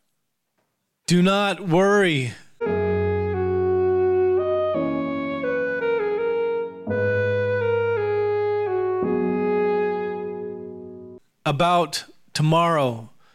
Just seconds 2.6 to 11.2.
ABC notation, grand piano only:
X:1
M:12/8
L:1/8
Q:3/8=56
K:G#m
V:1 name="Grand piano" clef=bass
F,,6 [E,A,C]6 | G,,6 [F,G,B,]6 |]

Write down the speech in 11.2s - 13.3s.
about tomorrow,